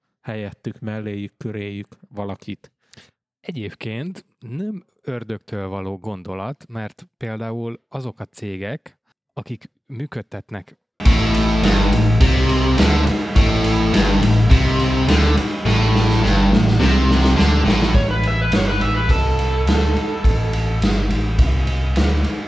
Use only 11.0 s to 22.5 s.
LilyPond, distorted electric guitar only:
\new Staff \with { instrumentName = "Distorted electric guitar" } { \clef bass \time 4/4 \key g \lydian \tempo 4 = 105 a,4 g,8 a,8 c4 d8 r8 | a,4 g,8 a,8 c4 d8 r8 | a,4 g,8 a,8 c4 d8 a,8 | r1 |
r1 | }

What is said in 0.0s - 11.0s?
helyettük, melléjük, köréjük valakit. Egyébként nem ördögtől való gondolat, mert például azok a cégek, akik működtetnek